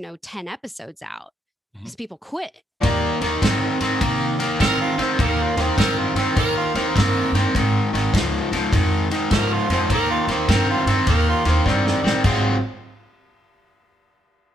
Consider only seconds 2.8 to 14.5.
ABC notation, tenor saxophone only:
X:1
M:4/4
L:1/8
Q:"Swing" 1/4=102
K:Ab
V:1 name="Tenor saxophone"
G, z4 z (3B F C | (3B F C (3B F C (3B F C B,2 | z6 (3B F C | (3B F C (3B F C (3B F C G,2 |
A, z6 z |]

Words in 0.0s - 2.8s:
know 10 episodes out because mm-hmm. people quit